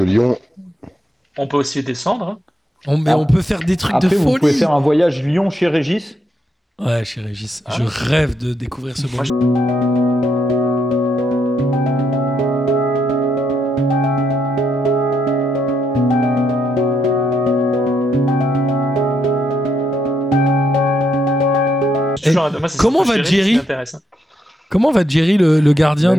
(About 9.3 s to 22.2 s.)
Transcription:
9.30 9.41 B4 medium
9.41 11.55 B2 medium
9.41 9.68 B3 medium
9.55 9.96 G5 soft
9.69 9.94 D#5 medium
9.82 10.09 B3 medium
9.96 10.37 D#5 medium
10.23 10.49 F#4 medium
10.23 10.64 C#5 medium
10.50 10.77 F#4 medium
10.50 10.91 D#5 medium
10.91 11.19 B3 medium
10.91 11.32 C#5 medium
11.18 11.59 B4 medium
11.31 11.59 B3 medium
11.58 13.73 C#3 medium
11.58 11.86 C#4 medium
11.73 12.13 G5 soft
11.86 12.11 E5 medium
11.99 12.27 C#4 medium
12.13 12.54 E5 medium
12.39 12.66 G#4 medium
12.39 12.81 D#5 medium
12.68 12.95 G#4 medium
12.68 12.94 E5 medium
12.95 13.37 E5 medium
13.09 13.37 C#4 medium
13.09 13.50 D#5 medium
13.37 13.77 C#5 medium
13.50 13.76 C#4 medium
13.77 15.92 C#3 medium
13.77 14.04 C#4 medium
13.90 14.31 G5 medium
14.04 14.29 E5 medium
14.18 14.45 C#4 medium
14.30 14.72 E5 medium
14.58 14.84 G#4 medium
14.58 15.00 D#5 medium
14.85 15.13 G#4 medium
14.85 15.11 E5 medium
15.12 15.54 E5 soft
15.27 15.55 C#4 medium
15.27 15.68 D#5 medium
15.55 15.95 C#5 medium
15.68 15.95 C#4 medium
15.95 18.09 B2 medium
15.95 16.23 B3 medium
16.10 16.50 G5 medium
16.23 16.48 D#5 medium
16.37 16.64 B3 medium
16.49 16.91 D#5 medium
16.77 17.03 F#4 medium
16.77 17.18 C#5 medium
17.04 17.32 F#4 medium
17.04 17.31 D#5 medium
17.32 17.73 D#5 medium
17.46 17.73 B3 medium
17.46 17.87 C#5 medium
17.73 18.14 B4 medium
17.87 18.14 B3 medium
18.13 20.28 C#3 medium
18.13 18.41 C#4 medium
18.28 18.68 G5 medium
18.41 18.67 E5 medium
18.55 18.82 C#4 medium
18.69 19.10 E5 medium
18.96 19.23 G#4 medium
18.96 19.37 D#5 medium
19.24 19.51 G#4 medium
19.24 19.49 E5 medium
19.51 19.92 E5 soft
19.65 19.92 C#4 medium
19.65 20.05 D#5 medium
19.93 20.33 C#5 medium
20.05 20.30 C#4 medium
20.32 22.17 C#3 medium
20.32 20.59 C#4 medium
20.32 20.45 G5 medium
20.46 20.73 G5 medium
20.74 21.00 C#5 medium
20.74 21.14 G5 medium
21.01 21.39 C#5 medium
21.13 21.41 C#4 medium
21.27 21.53 G5 medium
21.40 21.66 C#5 medium
21.55 21.95 G5 medium
21.67 22.09 C#5 medium
21.82 22.09 G#4 medium
21.95 22.17 E5 medium

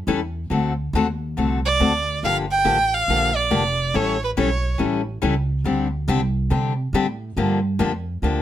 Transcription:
0.07 0.49 E2 medium
0.07 0.19 E3 medium
0.07 0.19 G3 medium
0.07 0.19 C#4 medium
0.07 0.19 E4 medium
0.07 0.19 A4 loud
0.50 0.92 D2 medium
0.50 0.72 D3 medium
0.50 0.72 A3 medium
0.50 0.72 C4 medium
0.50 0.72 F#4 medium
0.50 0.72 A4 medium
0.93 1.35 D#2 medium
0.93 1.06 D3 medium
0.93 1.06 A3 medium
0.93 1.06 C4 medium
0.93 1.06 F#4 medium
0.93 1.06 A4 medium
1.37 1.78 C2 medium
1.37 1.58 D3 medium
1.37 1.59 A3 medium
1.37 1.58 C4 medium
1.37 1.59 F#4 medium
1.37 1.59 A4 medium
1.65 2.19 D5 medium
1.80 2.21 D2 medium
1.80 1.91 D3 medium
1.80 1.91 A3 medium
1.80 1.91 C4 medium
1.80 1.92 F#4 medium
1.80 1.91 A4 medium
2.23 2.64 G1 medium
2.23 2.45 D3 medium
2.23 2.45 F3 medium
2.23 2.45 A#3 medium
2.23 2.45 D4 medium
2.23 2.45 G4 medium
2.23 2.36 F5 loud
2.51 2.96 G5 loud
2.64 3.06 A1 medium
2.64 2.76 D3 medium
2.64 2.76 F3 medium
2.64 2.76 A#3 medium
2.64 2.76 D4 medium
2.64 2.76 G4 medium
2.94 3.38 F5 loud
3.08 3.50 A#1 medium
3.08 3.30 D3 medium
3.08 3.30 F3 medium
3.08 3.30 A#3 medium
3.08 3.31 D4 medium
3.08 3.31 G4 medium
3.36 3.97 D5 medium
3.50 3.93 F1 medium
3.50 3.62 D3 medium
3.50 3.62 F3 medium
3.50 3.62 A#3 medium
3.50 3.62 D4 medium
3.50 3.62 G4 medium
3.94 4.36 A1 medium
3.94 4.15 E3 medium
3.94 4.16 G3 medium
3.94 4.16 C#4 medium
3.94 4.16 E4 medium
3.94 4.16 A4 medium
3.94 4.22 C#5 medium
4.24 4.31 B4 medium
4.37 4.79 B1 medium
4.37 4.48 E3 medium
4.37 4.48 G3 medium
4.37 4.48 C#4 medium
4.37 4.48 E4 medium
4.37 4.49 A4 medium
4.37 4.77 C#5 medium
4.78 5.21 A1 medium
4.78 5.00 E3 medium
4.78 5.01 G3 medium
4.78 5.01 C#4 medium
4.78 5.01 E4 medium
4.78 5.01 A4 medium
5.22 5.64 C#2 medium
5.22 5.33 E3 medium
5.22 5.33 G3 medium
5.22 5.33 C#4 medium
5.22 5.34 E4 medium
5.22 5.34 A4 medium
5.64 6.06 D2 medium
5.64 5.87 D3 medium
5.64 5.87 G3 medium
5.64 5.87 C4 medium
5.64 5.87 D4 medium
5.64 5.87 G4 medium
6.08 6.49 C2 medium
6.08 6.20 D3 medium
6.08 6.20 G3 medium
6.08 6.20 C4 medium
6.08 6.20 D4 loud
6.08 6.20 G4 loud
6.50 6.92 C3 medium
6.50 6.72 D3 medium
6.50 6.72 G3 medium
6.50 6.72 C4 medium
6.50 6.72 D4 medium
6.50 6.73 G4 medium
6.93 7.35 A2 medium
6.93 7.05 D3 medium
6.93 7.06 G3 medium
6.93 7.06 C4 medium
6.93 7.06 D4 medium
6.93 7.06 G4 medium
7.36 7.78 G2 medium
7.36 7.58 D3 medium
7.36 7.58 F3 medium
7.36 7.59 A#3 medium
7.36 7.59 D4 medium
7.36 7.59 G4 medium
7.79 8.21 F2 medium
7.79 7.91 D3 medium
7.79 7.91 F3 medium
7.79 7.91 A#3 medium
7.79 7.91 D4 medium
7.79 7.91 G4 medium
8.22 8.41 D2 medium
8.22 8.41 D3 medium
8.22 8.41 F3 medium
8.22 8.41 A#3 medium
8.22 8.41 D4 medium
8.22 8.41 G4 medium

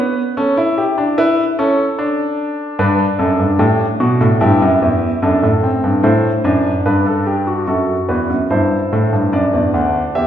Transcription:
0.00 0.21 B3 medium
0.00 0.34 B4 medium
0.37 0.56 C#4 loud
0.37 0.62 A4 medium
0.57 0.82 E4 medium
0.78 1.02 G4 medium
0.98 1.17 D4 medium
1.18 1.43 E4 loud
1.18 1.43 B4 medium
1.59 1.83 C#4 loud
1.59 2.76 A4 medium
1.99 2.77 D4 medium
2.79 3.04 G2 medium
2.79 4.38 D4 medium
2.79 3.04 B4 medium
3.19 3.39 F#2 medium
3.19 3.44 A4 medium
3.39 3.59 G2 medium
3.59 3.85 A2 medium
3.59 3.85 G4 medium
4.00 4.20 B2 medium
4.00 4.26 F#4 medium
4.21 4.41 A2 medium
4.41 4.61 G2 medium
4.41 5.20 E4 medium
4.41 5.20 G4 medium
4.62 4.81 F#2 medium
4.82 5.07 E2 medium
5.22 5.42 F#2 medium
5.22 5.48 D4 medium
5.22 6.02 A4 medium
5.43 5.68 A2 medium
5.63 5.89 C4 medium
5.84 6.04 G2 medium
6.03 6.29 A2 medium
6.03 6.29 E4 medium
6.03 6.83 C5 medium
6.44 6.70 F#2 medium
6.44 7.65 D4 medium
6.86 7.66 G2 medium
6.86 7.06 B4 medium
7.06 7.27 A4 medium
7.27 7.47 G4 medium
7.47 7.66 F#4 medium
7.67 7.93 F#2 medium
7.67 8.48 F#4 medium
7.67 7.94 A4 medium
8.09 8.29 E2 medium
8.09 8.35 B4 medium
8.30 8.50 F#2 medium
8.51 8.77 G2 medium
8.51 9.31 E4 medium
8.51 9.31 C5 medium
8.93 9.13 A2 medium
9.13 9.33 G2 medium
9.33 9.53 F#2 medium
9.33 10.12 D4 medium
9.33 10.12 D5 medium
9.53 9.73 E2 medium
9.74 9.99 D2 medium
10.15 10.27 E2 medium
10.15 10.27 G4 medium
10.15 10.27 E5 medium

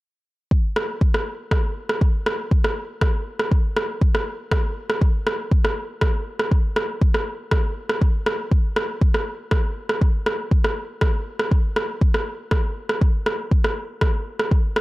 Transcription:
0.51 kick loud
0.76 cross-stick medium
1.01 kick loud
1.14 cross-stick medium
1.51 kick loud
1.51 cross-stick medium
1.89 cross-stick medium
2.01 kick loud
2.26 cross-stick medium
2.51 kick loud
2.64 cross-stick medium
3.01 kick loud
3.01 cross-stick medium
3.40 cross-stick medium
3.52 kick loud
3.77 cross-stick medium
4.01 kick loud
4.15 cross-stick medium
4.51 kick loud
4.51 cross-stick medium
4.90 cross-stick medium
5.01 kick loud
5.27 cross-stick medium
5.51 kick loud
5.65 cross-stick medium
6.01 kick loud
6.01 cross-stick medium
6.39 cross-stick medium
6.51 kick loud
6.76 cross-stick medium
7.02 kick loud
7.14 cross-stick medium
7.51 kick loud
7.51 cross-stick medium
7.89 cross-stick medium
8.02 kick loud
8.26 cross-stick medium
8.52 kick loud
8.76 cross-stick medium
9.01 kick loud
9.14 cross-stick medium
9.51 kick loud
9.51 cross-stick medium
9.89 cross-stick medium
10.01 kick loud
10.26 cross-stick medium
10.51 kick loud
10.64 cross-stick medium
11.01 kick loud
11.01 cross-stick medium
11.39 cross-stick medium
11.51 kick loud
11.76 cross-stick medium
12.01 kick loud
12.14 cross-stick medium
12.51 kick loud
12.51 cross-stick medium
12.89 cross-stick medium
13.01 kick loud
13.26 cross-stick medium
13.51 kick loud
13.64 cross-stick medium
14.01 kick loud
14.01 cross-stick medium
14.39 cross-stick medium
14.51 kick loud
14.76 cross-stick medium

